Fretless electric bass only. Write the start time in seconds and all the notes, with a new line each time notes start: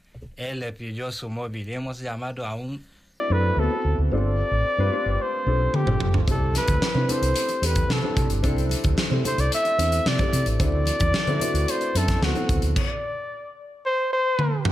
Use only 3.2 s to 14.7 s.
3.30 F#2
3.57 D2
3.85 D2
3.98 D2
4.11 G1
4.51 A1
4.78 G2
5.06 G1
5.47 B1
5.86 G1
6.01 F1
6.14 G1
6.27 C2
6.68 D2
6.95 C3
7.22 C2
7.62 E2
7.89 C3
8.17 C3
8.30 G1
8.44 C2
8.84 D2
9.11 C3
9.38 C2
9.79 E2
10.06 C3
10.33 C3
10.46 A1
10.60 D2
11.00 E2
11.14 muted fretless electric bass stroke
11.27 D3
11.54 D2
11.95 F#2
12.22 D2
12.49 D2
12.63 D2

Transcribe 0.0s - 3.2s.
Él le pidió su móvil y hemos llamado a un,